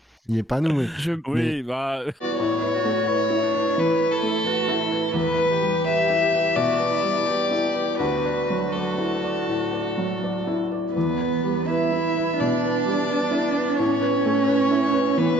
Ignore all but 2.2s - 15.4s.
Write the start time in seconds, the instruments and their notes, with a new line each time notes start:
Already playing: felt piano B2 G3 E4 B4, cello F#4, violin D5
2.39 felt piano A2, cello E4, violin C#5
2.62 felt piano B4
2.74 cello F#4
2.85 felt piano A3
3.08 cello E4, felt piano B4
3.30 felt piano E4
3.42 cello D4
3.55 felt piano B4
3.76 felt piano E3, cello E4, violin B4
3.99 felt piano B4
4.11 violin A4
4.23 felt piano A3
4.45 cello F#4, felt piano B4
4.68 felt piano E4
4.80 cello E4
4.91 felt piano B4
5.13 felt piano E2, cello E4, violin B4
5.38 felt piano B4
5.51 cello G4
5.62 felt piano G3
5.86 felt piano B4, violin E5
6.10 felt piano E4
6.33 felt piano B4
6.56 felt piano B2, cello F#4, violin D5
6.79 felt piano B4
6.90 cello E4
7.03 felt piano G3
7.26 cello G4, felt piano B4
7.51 felt piano E4
7.74 felt piano B4
7.99 felt piano D2, cello F#4, violin B4
8.25 felt piano D5
8.50 felt piano F#3
8.73 violin A4, felt piano D5
8.98 felt piano E4
9.23 felt piano D5
9.48 felt piano A2
9.73 felt piano D5
9.98 felt piano F#3
10.23 felt piano D5
10.47 felt piano E4
10.72 felt piano D5
10.93 felt piano E2, cello B3, violin B4
11.21 felt piano B4
11.44 felt piano G3
11.67 cello E4, felt piano B4, violin E5
11.92 felt piano E4
12.17 felt piano B4
12.38 felt piano B2, cello D4, violin D5
12.64 felt piano B4
12.85 felt piano G3
13.10 felt piano B4
13.31 felt piano E4
13.56 felt piano B4
13.79 felt piano A2, cello C#4, violin C#5
14.01 felt piano B4
14.25 felt piano A3
14.48 felt piano B4
14.71 felt piano E4
14.93 felt piano B4
15.18 felt piano E3, cello B3, violin B4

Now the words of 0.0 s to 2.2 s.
il est pas nous. Mais... je... Oui, bah,